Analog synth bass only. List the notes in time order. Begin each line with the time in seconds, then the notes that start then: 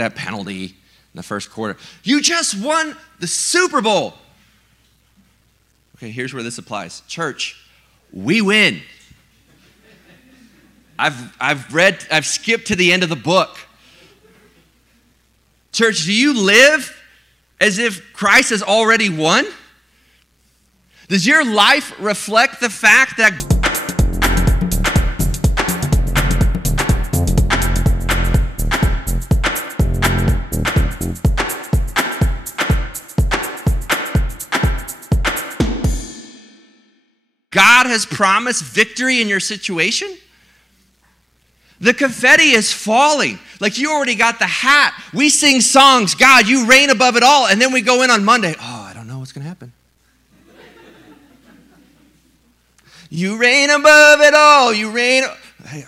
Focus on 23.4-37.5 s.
23.99 F1
24.72 D#1
24.96 D#1
25.20 F1
25.92 F1
26.65 D#1
26.89 D#1
27.13 F2
27.27 F1
27.86 F1
28.58 D#1
28.83 D#1
29.07 F1
29.79 F1
30.52 D#1
30.76 D#1
31.00 F1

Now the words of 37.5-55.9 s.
God has promised victory in your situation? The confetti is falling. Like you already got the hat. We sing songs, God, you reign above it all. And then we go in on Monday, oh, I don't know what's going to happen. you reign above it all. You reign. Hey,